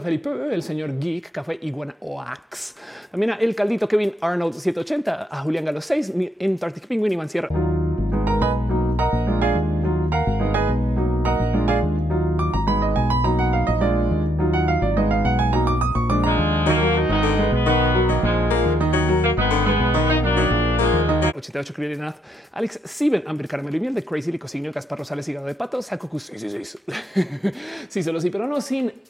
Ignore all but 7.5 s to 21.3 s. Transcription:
Already playing: fingered electric bass D#2
7.54 grand piano F#3 D#4 F4
7.98 fingered electric bass G#1
8.12 grand piano G#3 B3 D#4
8.27 grand piano A#4 A#5
8.40 fingered electric bass B1, grand piano B4 D#5 G#5 B5
8.69 grand piano F#3 A#3 D#4
8.99 grand piano A#4 D#5 F#5 A#5
9.12 fingered electric bass A#1
9.27 grand piano G#3 D4 F4
9.42 grand piano G#4 D5 F5 G#5
9.55 fingered electric bass D#2
9.83 grand piano F#3 D#4 F4
10.12 grand piano A#4 F5 F#5 A#5
10.26 fingered electric bass G#1
10.40 grand piano G#3 B3 D#4
10.54 grand piano G#4 B4 D#5 G#5
10.69 fingered electric bass B1
10.96 grand piano F#3 A#3 D#4
11.25 grand piano A#4 D#5 F#5 A#5
11.39 fingered electric bass A#1
11.53 grand piano G#3 D4 F4
11.68 grand piano G#4 D5 F5 G#5
11.82 fingered electric bass D#2
12.10 grand piano F#3 D#4 F4
12.39 grand piano D6
12.53 fingered electric bass G#1, grand piano A#5
12.67 grand piano G#3 B3 D#4 B5
12.82 grand piano D#5
12.96 fingered electric bass B1, grand piano G#5
13.10 grand piano B5
13.24 grand piano F#3 A#3 D#4 A#5
13.39 grand piano F#5
13.53 grand piano F5
13.67 fingered electric bass A#1, grand piano D#5
13.81 grand piano G#3 D4 F4 D5
14.11 fingered electric bass D#2
14.39 grand piano F#3 D#4 F4
14.53 grand piano F#5
14.68 grand piano F5
14.81 fingered electric bass G#1, grand piano D5
14.96 grand piano G#3 B3 D#4 D#5
15.11 grand piano F5
15.24 fingered electric bass B1, grand piano F#5
15.39 grand piano G#5
15.53 grand piano F#3 A#3 D#4 A#5
15.67 grand piano D6
15.81 grand piano D#6
15.95 fingered electric bass A#1, grand piano C#6
16.09 grand piano F3 G#3 D4 D6
16.24 horn section D3 F3 G#3, grand piano A#5
16.38 fingered electric bass D#2
16.66 grand piano D#3 D#4 D#5, horn section F3 F#3 A#3, baritone saxophone F#3
16.80 grand piano F#3 F#4 A#4
16.96 horn section D#4
17.08 fingered electric bass G#1, grand piano D#3 D#4 D#5, horn section G#3 B3 D#4
17.23 baritone saxophone D3
17.38 grand piano G#3 G#4 B4
17.52 fingered electric bass B1, horn section B3
17.65 baritone saxophone D#3, grand piano D#3 D#4 D#5, horn section D#3 F#3 B3
17.94 grand piano F#3 F#4 A#4
18.09 grand piano D#3 D#4 D#5, baritone saxophone F#3, horn section A#3
18.23 fingered electric bass A#1, horn section D3 F3 G#3, grand piano F3 F4 G#4
18.50 grand piano F3 F4 G#4, baritone saxophone A#3
18.65 fingered electric bass D#2
18.80 grand piano D#3 D#4 D#5
18.93 grand piano D#3 D#4 D#5, baritone saxophone F#3
19.08 grand piano F#3 F#4 A#4
19.24 horn section A#3
19.37 fingered electric bass G#1, grand piano D#3 D#4 D#5, horn section D#3 G#3 B3
19.50 baritone saxophone D3
19.65 horn section D#3 G#3 B3, grand piano G#3 G#4 B4
19.79 fingered electric bass B1
19.94 baritone saxophone D#3, grand piano D#3 D#4 D#5
20.09 horn section F#3 A#3 D#4
20.23 grand piano F#3 F#4 A#4, horn section F#3 A#3 D4
20.36 grand piano D#3 D#4 D#5, baritone saxophone F#3
20.50 fingered electric bass A#1, grand piano F3 F4 G#4
20.79 horn section D3 F3 G#3, grand piano F3 F4 G#4, baritone saxophone A#3
20.93 fingered electric bass D#2
21.08 grand piano D#3 D#4 D#5
21.22 grand piano D#3 D#4 D#5, horn section F3 F#3 A#3, baritone saxophone F#3

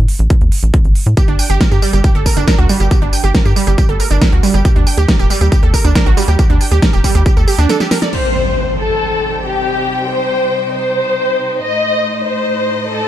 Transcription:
0.08 open hi-hat
0.19 analog synth bass A1, closed hi-hat
0.30 kick, closed hi-hat
0.41 analog synth bass D#2, closed hi-hat
0.52 open hi-hat
0.63 analog synth bass A1, closed hi-hat
0.74 kick, closed hi-hat
0.85 analog synth bass A1, closed hi-hat
0.95 open hi-hat
1.06 analog synth bass A2, closed hi-hat
1.17 synth pluck G4, kick, closed hi-hat, tambourine
1.28 analog synth bass G1, synth pluck D4, closed hi-hat
1.39 synth pluck G5, open hi-hat, tambourine
1.50 analog synth bass G1, synth pluck G4, closed hi-hat, tambourine
1.61 synth pluck A#4, kick, snare, closed hi-hat, tambourine
1.71 analog synth bass G2, synth pluck G4, closed hi-hat, tambourine
1.82 synth pluck G3, open hi-hat, tambourine
1.93 analog synth bass G1, synth pluck G4, closed hi-hat, tambourine
2.04 synth pluck G4, kick, closed hi-hat, tambourine
2.15 analog synth bass G1, synth pluck A4, closed hi-hat
2.26 synth pluck A#4, kick, open hi-hat, tambourine
2.37 analog synth bass G1, synth pluck D4, closed hi-hat, tambourine
2.48 synth pluck A#4, kick, snare, closed hi-hat, tambourine
2.58 analog synth bass D2, synth pluck F#4, closed hi-hat
2.69 synth pluck G3, open hi-hat, tambourine
2.80 analog synth bass G1, synth pluck G4, closed hi-hat, tambourine
2.91 synth pluck G4, kick, closed hi-hat, tambourine
3.02 analog synth bass G1, synth pluck D4, closed hi-hat
3.13 synth pluck G5, open hi-hat, tambourine
3.24 analog synth bass G1, synth pluck G4, closed hi-hat, tambourine
3.35 synth pluck A#4, kick, snare, closed hi-hat, tambourine
3.45 analog synth bass G2, synth pluck G4, closed hi-hat, tambourine
3.56 synth pluck G3, open hi-hat, tambourine
3.67 analog synth bass G1, synth pluck G4, closed hi-hat, tambourine
3.78 synth pluck G4, kick, closed hi-hat, tambourine
3.89 analog synth bass G1, synth pluck A4, closed hi-hat
4.00 synth pluck A#4, open hi-hat, tambourine
4.11 analog synth bass G1, synth pluck D4, closed hi-hat, tambourine
4.22 synth pluck A#4, kick, snare, closed hi-hat, tambourine
4.32 analog synth bass D2, synth pluck F#4, closed hi-hat
4.43 synth pluck G3, open hi-hat, tambourine
4.54 analog synth bass G1, synth pluck G4, closed hi-hat, tambourine
4.65 synth pluck G4, kick, closed hi-hat, tambourine
4.76 analog synth bass D#2, synth pluck D4, closed hi-hat
4.87 synth pluck G5, open hi-hat, tambourine
4.98 analog synth bass D#2, synth pluck G4, closed hi-hat, tambourine
5.08 synth pluck A#4, kick, snare, closed hi-hat, tambourine
5.19 analog synth bass D#1, synth pluck G4, closed hi-hat, tambourine
5.30 synth pluck G3, open hi-hat, tambourine
5.41 analog synth bass D#2, synth pluck G4, closed hi-hat, tambourine
5.52 synth pluck G4, kick, closed hi-hat, tambourine
5.63 analog synth bass D#2, synth pluck A4, closed hi-hat
5.74 synth pluck A#4, kick, open hi-hat, tambourine
5.85 analog synth bass D#2, synth pluck D4, closed hi-hat, tambourine
5.95 synth pluck A#4, kick, snare, closed hi-hat, tambourine
6.06 analog synth bass A#1, synth pluck F#4, closed hi-hat
6.17 synth pluck G3, open hi-hat, tambourine
6.28 analog synth bass D#2, synth pluck G4, closed hi-hat, tambourine
6.39 synth pluck G4, kick, closed hi-hat, tambourine
6.50 analog synth bass D#2, synth pluck D4, closed hi-hat
6.61 synth pluck G5, open hi-hat, tambourine
6.71 analog synth bass D#2, synth pluck G4, closed hi-hat, tambourine
6.82 synth pluck A#4, kick, snare, closed hi-hat, tambourine
6.93 analog synth bass D#1, synth pluck G4, closed hi-hat, tambourine
7.04 synth pluck G3, kick, open hi-hat, tambourine
7.15 analog synth bass D#2, synth pluck G4, closed hi-hat, tambourine
7.26 synth pluck G4, kick, closed hi-hat, tambourine
7.37 analog synth bass D#2, synth pluck A4, closed hi-hat, tambourine
7.48 synth pluck G4, open hi-hat, tambourine
7.58 analog synth bass D#2, synth pluck D4, closed hi-hat, tambourine
7.69 synth pluck A4, snare, closed hi-hat, tambourine
7.80 synth pluck G4, snare, closed hi-hat, tambourine
7.91 synth pluck A#4, snare, open hi-hat, tambourine
8.02 synth pluck D5, snare, closed hi-hat, tambourine
8.13 string section C3 G3 D#4 C5 G5, violin section C5, crash, impact
8.78 violin section A4
9.43 violin section G4
10.09 violin section C5
10.74 violin section C5
11.61 string section A2 A3 D#5, violin section D#5
12.26 violin section C5
12.91 violin section A4

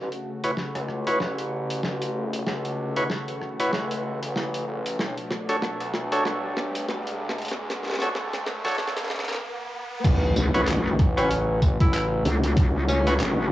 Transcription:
Already playing: analog synth pad C#3 A3 F#4, riser
0.12 closed hi-hat
0.44 tonewheel organ E4 F#4 B4 C#5, closed hi-hat
0.57 snare
0.75 analog synth bass C#2, cross-stick, closed hi-hat
0.89 cross-stick
1.07 tonewheel organ E4 F#4 B4 C#5, closed hi-hat
1.20 analog synth bass A1, snare
1.38 closed hi-hat
1.70 closed hi-hat
1.83 analog synth bass A1, snare
2.02 closed hi-hat
2.33 closed hi-hat
2.47 analog synth bass C#2, cross-stick, snare
2.65 closed hi-hat
2.96 tonewheel organ E4 F#4 B4 C#5, closed hi-hat
3.10 snare
3.28 closed hi-hat
3.41 cross-stick
3.60 tonewheel organ E4 F#4 B4 C#5, closed hi-hat
3.73 analog synth bass C#2, snare
3.91 closed hi-hat
4.22 analog synth bass A1, closed hi-hat
4.36 snare
4.54 closed hi-hat
4.67 analog synth bass A1
4.86 closed hi-hat
4.99 analog synth bass B1, analog synth pad B2 D4, snare
5.17 closed hi-hat
5.31 snare
5.49 tonewheel organ D4 F#4 A4 C#5, closed hi-hat
5.62 snare
5.80 analog synth bass D2, closed hi-hat
5.94 snare
6.12 tonewheel organ D4 F#4 A4 C#5, closed hi-hat
6.25 analog synth bass B1, snare
6.57 snare
6.75 closed hi-hat
6.89 analog synth bass B1, snare
7.07 closed hi-hat
7.29 snare
7.38 closed hi-hat
7.42 closed hi-hat
7.45 closed hi-hat
7.48 analog synth bass E2, analog synth pad G#3, snare, closed hi-hat
7.70 snare, closed hi-hat
7.83 snare
7.86 snare
7.90 snare
7.92 snare
7.94 snare
7.99 snare
8.02 tonewheel organ D4 F#4 A4 C#5, snare, closed hi-hat
8.15 analog synth bass D2, snare
8.33 snare, closed hi-hat
8.46 analog synth bass F#2, snare
8.65 tonewheel organ D4 F#4 A4 C#5, snare, closed hi-hat
8.68 closed hi-hat
8.71 closed hi-hat
8.75 analog synth bass A1, snare, closed hi-hat
8.78 closed hi-hat
8.83 closed hi-hat
8.87 snare, closed hi-hat
8.92 closed hi-hat
8.97 snare, closed hi-hat
9.03 snare
9.07 snare
9.10 snare
9.14 snare
9.19 snare
9.24 snare
9.28 analog synth bass B1, snare, closed hi-hat
9.31 snare
9.35 snare
10.04 analog synth bass A1, analog synth pad C#3 A3 F#4, kick, closed hi-hat, crash, impact
10.36 wobble bass A1, closed hi-hat, tambourine
10.54 wobble bass A1, tonewheel organ E4 F#4 B4 C#5, closed hi-hat
10.67 clap, closed hi-hat
10.86 cross-stick
10.99 analog synth bass A1, kick, cross-stick, closed hi-hat
11.17 tenor saxophone C#4, tonewheel organ E4 F#4 B4 C#5, closed hi-hat
11.31 closed hi-hat
11.62 analog synth bass A1, kick, closed hi-hat, tambourine
11.80 analog synth bass A1, tenor saxophone E4, kick, closed hi-hat
11.94 tenor saxophone E4, clap, closed hi-hat
12.25 wobble bass C#2, closed hi-hat
12.44 closed hi-hat
12.57 kick, cross-stick, closed hi-hat
12.88 tenor saxophone C#4, closed hi-hat, tambourine
13.07 tonewheel organ E4 F#4 B4 C#5, closed hi-hat
13.20 wobble bass A1, clap, closed hi-hat

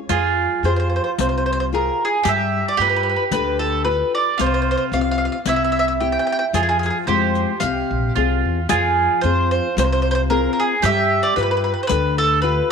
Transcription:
0.09 upright bass F2, nylon-string guitar F3, mandolin F4 G#4, riq
0.63 upright bass F2, nylon-string guitar F4 G4 G#4, mandolin C5, riq
0.76 mandolin C5
0.90 mandolin C5
0.96 mandolin C5
1.04 mandolin C5
1.18 upright bass C2, nylon-string guitar C3, mandolin C5, riq
1.29 mandolin C5
1.38 mandolin C5
1.46 mandolin C5
1.53 mandolin C5
1.60 mandolin C5
1.73 nylon-string guitar F4 G4 G#4, mandolin A#4
2.05 mandolin G#4
2.23 upright bass G2, nylon-string guitar G3, mandolin G4, riq
2.29 mandolin E5
2.68 mandolin D5
2.77 upright bass G2, nylon-string guitar F4 G4 B4, mandolin G4 B4, riq
2.89 mandolin B4
2.96 mandolin B4
3.03 mandolin B4
3.09 mandolin B4
3.16 mandolin B4
3.31 upright bass D2, nylon-string guitar D3, mandolin B4, riq
3.59 mandolin A4
3.85 nylon-string guitar F4 G4 B4, mandolin B4
4.15 mandolin D5
4.38 upright bass C2, nylon-string guitar C3, mandolin F4 C5, riq
4.46 mandolin C5
4.54 mandolin C5
4.62 mandolin C5
4.71 mandolin C5
4.78 mandolin C5
4.92 upright bass C2, nylon-string guitar C4 F4 G4, mandolin F5, riq
5.01 mandolin F5
5.11 mandolin F5
5.18 mandolin F5
5.25 mandolin F5
5.32 mandolin F5
5.45 upright bass C2, nylon-string guitar C3, mandolin E4 E5, riq
5.56 mandolin E5
5.65 mandolin E5
5.72 mandolin E5
5.79 mandolin E5
5.88 mandolin E5
6.00 nylon-string guitar C4 E4 G4, mandolin G5
6.12 mandolin G5
6.19 mandolin G5
6.27 mandolin G5
6.32 mandolin G5
6.39 mandolin G5
6.53 upright bass F2, nylon-string guitar F3, mandolin F4 G#4, riq
6.63 mandolin G#4
6.69 mandolin G#4
6.79 mandolin G#4, riq
6.86 mandolin G#4
6.90 mandolin G#4
7.07 upright bass F2, nylon-string guitar G#3 C4 F4, mandolin G4 C5, riq
7.35 riq
7.60 upright bass C2, nylon-string guitar C3, mandolin F5, riq
7.91 upright bass A#1
8.15 upright bass C2, nylon-string guitar C4 F4 G#4, mandolin F4, riq
8.45 upright bass E2
8.69 upright bass F2, nylon-string guitar F3, mandolin F4 G#4, riq
9.21 upright bass F2, nylon-string guitar C4 F4 G#4, mandolin C5, riq
9.51 mandolin C5
9.77 upright bass C2, nylon-string guitar C3, mandolin C5, riq
9.84 mandolin C5
9.92 mandolin C5
10.02 mandolin C5
10.11 mandolin C5
10.30 nylon-string guitar C4 F4 G#4, mandolin A#4
10.53 mandolin A#4
10.60 mandolin G#4
10.82 upright bass G2, nylon-string guitar G3, mandolin G4 E5, riq
11.23 mandolin D5
11.36 upright bass G2, nylon-string guitar F4 G4 B4, mandolin B4, riq
11.43 mandolin B4
11.51 mandolin B4
11.57 mandolin B4
11.64 mandolin B4
11.74 mandolin B4
11.83 mandolin C5
11.87 upright bass D2, nylon-string guitar D3, mandolin B4, riq
12.18 mandolin A4
12.42 nylon-string guitar F4 G4 B4, mandolin B4

